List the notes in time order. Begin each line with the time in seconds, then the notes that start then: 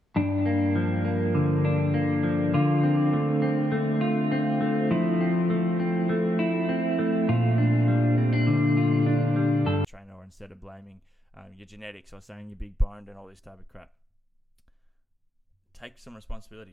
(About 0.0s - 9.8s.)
0.16 G2 D4
0.46 A#3
0.76 F3
1.05 A#3
1.35 D3
1.65 D4
1.94 A#3
2.23 F3
2.54 D3 F4
2.83 C4
3.13 A3
3.42 C4
3.72 A3
4.01 F4
4.32 C4
4.61 A3
4.91 F3 E4
5.21 C4
5.50 A3
5.80 C4
6.09 A3
6.39 E4
6.69 C4
6.99 A3
7.28 A#2 F4
7.58 D4
7.88 G3
8.18 C4
8.33 D4
8.47 D3
8.77 F4
9.06 D4
9.36 G3
9.66 G2 A4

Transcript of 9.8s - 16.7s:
trainer or instead of blaming um, your genetics or saying you're big boned and all this type of crap. Take some responsibility.